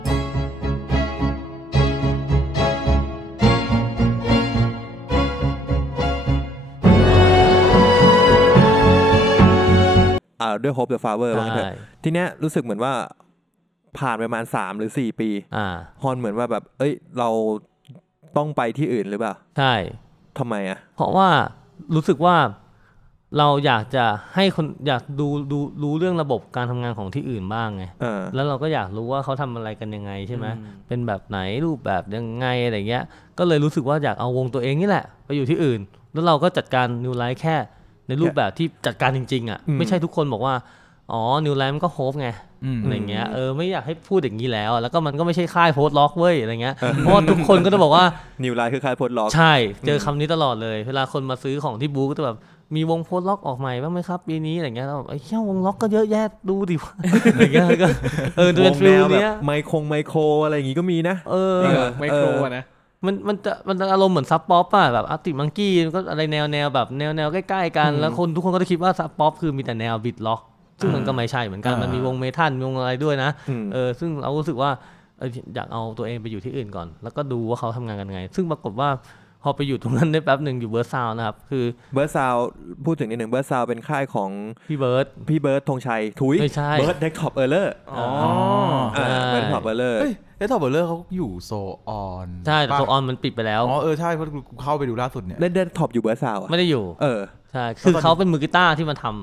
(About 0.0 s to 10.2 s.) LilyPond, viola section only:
\new Staff \with { instrumentName = "Viola section" } { \time 6/8 \key cis \minor \tempo 4. = 71 << { cis'8 cis'8 cis'8 cis'8 cis'8 r8 | cis'8 cis'8 cis'8 cis'8 cis'8 r8 | cis'8 cis'8 cis'8 cis'8 cis'8 r8 | cis'8 cis'8 cis'8 cis'8 cis'8 r8 |
\key fis \minor a8 a8 a8 a8 a8 a8 | a8 a8 a8 a8 a8 a8 | } \\ { r2. | r2. | r2. | r2. |
cis'2.~ | cis'2. | } >> }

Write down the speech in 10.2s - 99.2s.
อ่าด้วย Hope the Flowers บ้างเถอะใช่ ทีเนี้ยรู้สึกเหมือนว่าผ่านไปประมาณสามหรือสี่ปีอ่าฮอนเหมือนว่าแบบ เอ้ย เราต้องไปที่อื่นหรือเปล่า ใช่ทำไมอะ เพราะว่ารู้สึกว่าเราอยากจะให้คนอยากดูดูรู้เรื่องระบบการทำงานของที่อื่นบ้างไงเออแล้วเราก็อยากรู้ว่าเขาทำอะไรกันยังไงใช่ไหมเป็นแบบไหนรูปแบบยังไงอะไรเงี้ยก็เลยรู้สึกว่าอยากเอาวงตัวเองนี่แหละ ไปอยู่ที่อื่น แล้วเราก็จัดการ Newlights แค่ ในรูปแบบที่จัดการจริง ๆอะอืมไม่ใช่ทุกคนบอกว่า อ๋อ Newlights มันก็ Hope ไง อืมอะไรเงี้ยเออไม่อยากให้พูดอย่างนี้แล้ว แล้วก็มันก็ไม่ใช่ค่าย post-rock เว้ยอะไรเงี้ยเพราะว่าทุกคนก็จะบอกว่า นิวไลท์คือคล้าย post-rock ใช่ เจอคำนี้ตลอดเลย เวลาคนมาซื้อของที่บูธก็จะแบบ มีวง post-rock ออกใหม่บ้างไหมครับปีนี้อะไรเงี้ยแล้วแบบไอ้เหี้ยวงร็อกก็เยอะแยะดูดิวะ อะไรเงี้ยก็เออดูเป็นวงฟีลแนวแบบเนี้ยไมโครไมโครอะไรอย่างงี้ก็มีนะเออเออไมโครอะนะ มันมันจะมันจะอารมณ์เหมือน Sub Pop อะแบบ Arctic Monkeys ก็อะไรแนวแนวแบบแนวแนวใกล้ๆกันแล้วคนทุกคนก็จะคิดว่า Sub Pop คือมีแต่แนว Brit rock ซึ่งมันก็ไม่ใช่เหมือนกันอ่ามัมันมีวงเมทัลมีวงอะไรด้วยนะอืมเออซึ่งเรารู้สึกว่าเอออยากเอาตัวเองไปอยู่ที่อื่นก่อน แล้วก็ดูว่าเขาทำงานกันไง ซึ่งปรากฏว่าพอไปอยู่ตรงนั้นได้แป๊บหนึ่งอยู่เบิร์ดซาวนะครับ คือเบิร์ดซาวพูดถึงนิดหนึ่งเบิร์ดซาวเป็นค่ายของพี่เบิร์ดพี่เบิร์ดธงชัยถุยไม่ใช่เบิร์ดเด็กท็อปเออร์เลอร์อ๋ออ่าใช่เบิร์ดท็อปเออร์เลอร์เฮ้ยเอสทอปเบอร์เลอร์เขาอยู่โซออนใช่แต่ปะโซออนมันปิดไปแล้วอ๋อเออใช่เพราะกูเข้าไปดูล่าสุดเนี่ยเล่นเด็กท็อปอยู่เบิร์ดซาวอะไม่ได้อยู่ เออใช่คือเขาเป็นมือกีตาร์ที่มาท